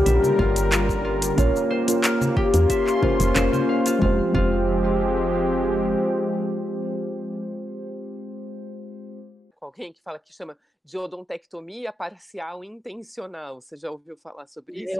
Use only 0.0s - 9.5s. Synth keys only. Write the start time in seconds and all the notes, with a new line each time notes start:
Already playing: A#3 C#4 F4 G4 C#5
1.37 A#3 C#4 F4 A#4 C#5
1.86 A#3 C#4 F4 A#4
3.02 A#3 C#4 F4 A#4 C5
3.35 A#3 C#4 F4 A#4
3.99 G#3 C4 F4
4.03 G4 C5
4.32 G#3 C4 F4
4.36 G4 C5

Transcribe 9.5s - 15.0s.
com alguém que fala que chama de odontectomia parcial intencional. Você já ouviu falar sobre isso?